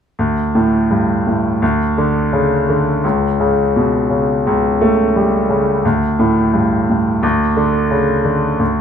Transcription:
0, 0, Header, 1, 2, 480
1, 0, Start_track
1, 0, Tempo, 714286
1, 120, Time_signature, 4, 2, 24, 8
1, 2996, Tempo, 691244
1, 6015, End_track
2, 0, Start_track
2, 0, Title_t, "Grand piano"
2, 0, Program_c, 0, 0
2, 126, Note_on_c, 0, 38, 36
2, 228, Control_c, 0, 64, 127
2, 369, Note_on_c, 0, 45, 42
2, 610, Note_on_c, 0, 43, 30
2, 755, Note_off_c, 0, 45, 0
2, 850, Note_off_c, 0, 43, 0
2, 852, Note_on_c, 0, 45, 26
2, 1065, Note_off_c, 0, 38, 0
2, 1089, Note_on_c, 0, 38, 42
2, 1090, Note_off_c, 0, 45, 0
2, 1102, Control_c, 0, 64, 0
2, 1206, Control_c, 0, 64, 127
2, 1330, Note_on_c, 0, 50, 38
2, 1564, Note_on_c, 0, 49, 31
2, 1706, Note_off_c, 0, 50, 0
2, 1801, Note_off_c, 0, 49, 0
2, 1810, Note_on_c, 0, 50, 30
2, 2014, Note_off_c, 0, 38, 0
2, 2044, Note_on_c, 0, 37, 38
2, 2045, Note_off_c, 0, 50, 0
2, 2053, Control_c, 0, 64, 0
2, 2183, Control_c, 0, 64, 127
2, 2285, Note_on_c, 0, 49, 32
2, 2527, Note_on_c, 0, 47, 30
2, 2666, Note_off_c, 0, 49, 0
2, 2756, Note_on_c, 0, 49, 25
2, 2763, Note_off_c, 0, 47, 0
2, 2971, Note_off_c, 0, 37, 0
2, 3001, Note_on_c, 0, 37, 39
2, 3140, Note_off_c, 0, 49, 0
2, 3242, Note_on_c, 0, 57, 42
2, 3482, Note_on_c, 0, 55, 29
2, 3624, Note_off_c, 0, 57, 0
2, 3717, Note_on_c, 0, 49, 27
2, 3721, Note_off_c, 0, 55, 0
2, 3935, Note_off_c, 0, 37, 0
2, 3960, Note_off_c, 0, 49, 0
2, 3962, Note_on_c, 0, 38, 39
2, 3973, Control_c, 0, 64, 0
2, 4069, Control_c, 0, 64, 127
2, 4200, Note_on_c, 0, 45, 48
2, 4440, Note_on_c, 0, 43, 29
2, 4587, Note_off_c, 0, 45, 0
2, 4684, Note_off_c, 0, 43, 0
2, 4687, Note_on_c, 0, 45, 28
2, 4899, Note_off_c, 0, 38, 0
2, 4919, Note_on_c, 0, 38, 47
2, 4927, Note_off_c, 0, 45, 0
2, 4937, Control_c, 0, 64, 0
2, 5037, Control_c, 0, 64, 127
2, 5155, Note_on_c, 0, 50, 39
2, 5392, Note_on_c, 0, 49, 32
2, 5537, Note_off_c, 0, 50, 0
2, 5626, Note_on_c, 0, 50, 34
2, 5633, Note_off_c, 0, 49, 0
2, 5844, Note_off_c, 0, 38, 0
2, 5867, Note_on_c, 0, 38, 38
2, 5870, Note_off_c, 0, 50, 0
2, 5888, Control_c, 0, 64, 0
2, 5994, Control_c, 0, 64, 127
2, 6015, Note_off_c, 0, 38, 0
2, 6015, End_track
0, 0, End_of_file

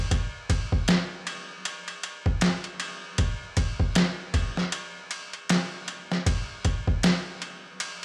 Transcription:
0, 0, Header, 1, 2, 480
1, 0, Start_track
1, 0, Tempo, 769231
1, 71, Time_signature, 4, 2, 24, 8
1, 5018, End_track
2, 0, Start_track
2, 0, Title_t, "Drums"
2, 70, Note_on_c, 9, 36, 99
2, 71, Note_on_c, 9, 51, 80
2, 133, Note_off_c, 9, 36, 0
2, 133, Note_off_c, 9, 51, 0
2, 310, Note_on_c, 9, 36, 90
2, 310, Note_on_c, 9, 51, 69
2, 372, Note_off_c, 9, 36, 0
2, 372, Note_off_c, 9, 51, 0
2, 451, Note_on_c, 9, 36, 92
2, 514, Note_off_c, 9, 36, 0
2, 548, Note_on_c, 9, 51, 83
2, 553, Note_on_c, 9, 38, 112
2, 610, Note_off_c, 9, 51, 0
2, 615, Note_off_c, 9, 38, 0
2, 791, Note_on_c, 9, 51, 58
2, 853, Note_off_c, 9, 51, 0
2, 1031, Note_on_c, 9, 51, 81
2, 1094, Note_off_c, 9, 51, 0
2, 1172, Note_on_c, 9, 51, 39
2, 1234, Note_off_c, 9, 51, 0
2, 1269, Note_on_c, 9, 51, 66
2, 1332, Note_off_c, 9, 51, 0
2, 1410, Note_on_c, 9, 36, 91
2, 1472, Note_off_c, 9, 36, 0
2, 1505, Note_on_c, 9, 51, 82
2, 1510, Note_on_c, 9, 38, 120
2, 1568, Note_off_c, 9, 51, 0
2, 1573, Note_off_c, 9, 38, 0
2, 1648, Note_on_c, 9, 51, 45
2, 1710, Note_off_c, 9, 51, 0
2, 1745, Note_on_c, 9, 51, 62
2, 1807, Note_off_c, 9, 51, 0
2, 1985, Note_on_c, 9, 51, 87
2, 1988, Note_on_c, 9, 36, 106
2, 2047, Note_off_c, 9, 51, 0
2, 2050, Note_off_c, 9, 36, 0
2, 2226, Note_on_c, 9, 51, 72
2, 2227, Note_on_c, 9, 36, 98
2, 2288, Note_off_c, 9, 51, 0
2, 2290, Note_off_c, 9, 36, 0
2, 2369, Note_on_c, 9, 36, 86
2, 2431, Note_off_c, 9, 36, 0
2, 2467, Note_on_c, 9, 51, 88
2, 2472, Note_on_c, 9, 38, 112
2, 2529, Note_off_c, 9, 51, 0
2, 2534, Note_off_c, 9, 38, 0
2, 2707, Note_on_c, 9, 51, 59
2, 2708, Note_on_c, 9, 36, 84
2, 2770, Note_off_c, 9, 36, 0
2, 2770, Note_off_c, 9, 51, 0
2, 2853, Note_on_c, 9, 38, 40
2, 2916, Note_off_c, 9, 38, 0
2, 2947, Note_on_c, 9, 51, 88
2, 3009, Note_off_c, 9, 51, 0
2, 3187, Note_on_c, 9, 51, 65
2, 3249, Note_off_c, 9, 51, 0
2, 3328, Note_on_c, 9, 51, 41
2, 3391, Note_off_c, 9, 51, 0
2, 3429, Note_on_c, 9, 51, 89
2, 3433, Note_on_c, 9, 38, 116
2, 3491, Note_off_c, 9, 51, 0
2, 3496, Note_off_c, 9, 38, 0
2, 3668, Note_on_c, 9, 51, 64
2, 3731, Note_off_c, 9, 51, 0
2, 3816, Note_on_c, 9, 38, 52
2, 3878, Note_off_c, 9, 38, 0
2, 3909, Note_on_c, 9, 36, 105
2, 3909, Note_on_c, 9, 51, 85
2, 3971, Note_off_c, 9, 36, 0
2, 3972, Note_off_c, 9, 51, 0
2, 4147, Note_on_c, 9, 51, 67
2, 4149, Note_on_c, 9, 36, 95
2, 4210, Note_off_c, 9, 51, 0
2, 4211, Note_off_c, 9, 36, 0
2, 4290, Note_on_c, 9, 36, 92
2, 4352, Note_off_c, 9, 36, 0
2, 4389, Note_on_c, 9, 51, 81
2, 4394, Note_on_c, 9, 38, 117
2, 4451, Note_off_c, 9, 51, 0
2, 4456, Note_off_c, 9, 38, 0
2, 4628, Note_on_c, 9, 51, 59
2, 4691, Note_off_c, 9, 51, 0
2, 4868, Note_on_c, 9, 51, 80
2, 4930, Note_off_c, 9, 51, 0
2, 5018, End_track
0, 0, End_of_file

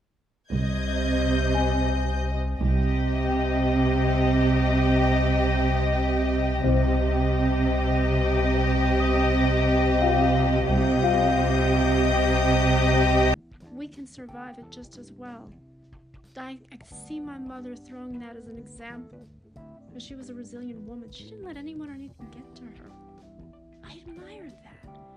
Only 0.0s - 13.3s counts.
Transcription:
0, 0, Header, 1, 8, 480
1, 0, Start_track
1, 0, Key_signature, -3, "minor"
1, 0, Tempo, 687285
1, 370, Time_signature, 3, 2, 24, 8
1, 2772, Tempo, 672646
1, 9460, End_track
2, 0, Start_track
2, 0, Title_t, "Violin section"
2, 0, Program_c, 0, 48
2, 363, Note_on_c, 0, 91, 23
2, 365, Note_on_c, 0, 92, 22
2, 889, Note_off_c, 0, 91, 0
2, 889, Note_off_c, 0, 92, 0
2, 889, Note_on_c, 0, 91, 22
2, 1054, Note_off_c, 0, 91, 0
2, 7562, Note_on_c, 0, 91, 36
2, 7568, Note_on_c, 0, 87, 37
2, 9460, Note_off_c, 0, 87, 0
2, 9460, Note_off_c, 0, 91, 0
2, 9460, End_track
3, 0, Start_track
3, 0, Title_t, "Celesta"
3, 0, Program_c, 1, 8
3, 495, Control_c, 1, 64, 127
3, 1079, Note_on_c, 1, 80, 30
3, 1783, Note_off_c, 1, 80, 0
3, 1826, Control_c, 1, 64, 0
3, 1936, Control_c, 1, 64, 127
3, 2290, Note_on_c, 1, 79, 27
3, 3707, Note_off_c, 1, 79, 0
3, 4674, Note_on_c, 1, 60, 26
3, 4677, Note_on_c, 1, 72, 30
3, 6091, Note_off_c, 1, 60, 0
3, 6093, Note_off_c, 1, 72, 0
3, 6362, Note_on_c, 1, 87, 33
3, 7087, Note_on_c, 1, 77, 38
3, 7093, Note_on_c, 1, 65, 26
3, 7769, Note_off_c, 1, 87, 0
3, 7799, Note_off_c, 1, 65, 0
3, 7806, Note_off_c, 1, 77, 0
3, 7808, Note_on_c, 1, 65, 28
3, 7815, Note_on_c, 1, 77, 42
3, 9226, Note_off_c, 1, 65, 0
3, 9229, Note_off_c, 1, 77, 0
3, 9460, End_track
4, 0, Start_track
4, 0, Title_t, "Violin section"
4, 0, Program_c, 2, 48
4, 370, Note_on_c, 2, 75, 25
4, 1644, Note_off_c, 2, 75, 0
4, 9460, End_track
5, 0, Start_track
5, 0, Title_t, "Violin section"
5, 0, Program_c, 3, 48
5, 1803, Note_on_c, 3, 75, 31
5, 1807, Note_on_c, 3, 67, 30
5, 4657, Note_off_c, 3, 75, 0
5, 4659, Note_off_c, 3, 67, 0
5, 4691, Note_on_c, 3, 67, 34
5, 4696, Note_on_c, 3, 75, 33
5, 7533, Note_off_c, 3, 67, 0
5, 7535, Note_off_c, 3, 75, 0
5, 7560, Note_on_c, 3, 67, 46
5, 7564, Note_on_c, 3, 75, 41
5, 9460, Note_off_c, 3, 67, 0
5, 9460, Note_off_c, 3, 75, 0
5, 9460, End_track
6, 0, Start_track
6, 0, Title_t, "Cello section"
6, 0, Program_c, 4, 48
6, 371, Note_on_c, 4, 48, 27
6, 1644, Note_off_c, 4, 48, 0
6, 1820, Note_on_c, 4, 48, 31
6, 4666, Note_off_c, 4, 48, 0
6, 4692, Note_on_c, 4, 48, 33
6, 7533, Note_off_c, 4, 48, 0
6, 7564, Note_on_c, 4, 48, 48
6, 9460, Note_off_c, 4, 48, 0
6, 9460, End_track
7, 0, Start_track
7, 0, Title_t, "Double bass section"
7, 0, Program_c, 5, 48
7, 365, Note_on_c, 5, 36, 24
7, 816, Note_off_c, 5, 36, 0
7, 1812, Note_on_c, 5, 36, 29
7, 2265, Note_off_c, 5, 36, 0
7, 4691, Note_on_c, 5, 36, 32
7, 5143, Note_off_c, 5, 36, 0
7, 7565, Note_on_c, 5, 36, 44
7, 8016, Note_off_c, 5, 36, 0
7, 9460, End_track
8, 0, Start_track
8, 0, Title_t, "Sub bass"
8, 0, Program_c, 6, 38
8, 363, Note_on_c, 6, 36, 46
8, 1782, Note_off_c, 6, 36, 0
8, 1803, Note_on_c, 6, 36, 55
8, 4658, Note_off_c, 6, 36, 0
8, 4696, Note_on_c, 6, 36, 55
8, 7535, Note_off_c, 6, 36, 0
8, 7564, Note_on_c, 6, 36, 53
8, 9460, Note_off_c, 6, 36, 0
8, 9460, End_track
0, 0, End_of_file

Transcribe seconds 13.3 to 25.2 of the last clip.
We can survive it just as well. I, I see my mother throwing that as an example. She was a resilient woman. She didn't let anyone or anything get to her. I admire that.